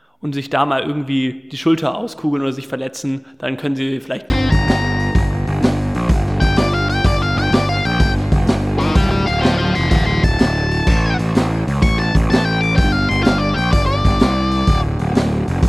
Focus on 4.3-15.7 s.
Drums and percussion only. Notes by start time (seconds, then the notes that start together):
4.52 kick, open hi-hat
4.68 snare, open hi-hat
5.00 open hi-hat
5.15 kick, open hi-hat
5.47 open hi-hat
5.62 snare, open hi-hat
5.94 open hi-hat
6.09 kick, open hi-hat
6.27 snare
6.41 kick, open hi-hat
6.56 snare, open hi-hat
6.90 open hi-hat
7.04 kick, open hi-hat
7.37 open hi-hat
7.52 snare, open hi-hat
7.85 open hi-hat
8.00 kick, open hi-hat
8.17 snare
8.32 kick, open hi-hat
8.47 snare, open hi-hat
8.80 open hi-hat
8.95 kick, open hi-hat
9.27 open hi-hat
9.43 snare, open hi-hat
9.75 open hi-hat
9.91 kick, open hi-hat
10.24 kick, open hi-hat
10.39 snare, open hi-hat
10.71 open hi-hat
10.87 kick, crash
11.19 open hi-hat
11.35 snare, open hi-hat
11.68 open hi-hat
11.82 kick, open hi-hat
12.00 snare
12.15 kick, open hi-hat
12.32 snare, open hi-hat
12.63 open hi-hat
12.78 kick, open hi-hat
13.11 open hi-hat
13.25 snare, open hi-hat
13.58 open hi-hat
13.73 kick, open hi-hat
14.05 kick, open hi-hat
14.19 snare, open hi-hat
14.51 open hi-hat
14.67 kick, open hi-hat
14.99 open hi-hat
15.15 snare, open hi-hat
15.48 open hi-hat
15.63 kick, open hi-hat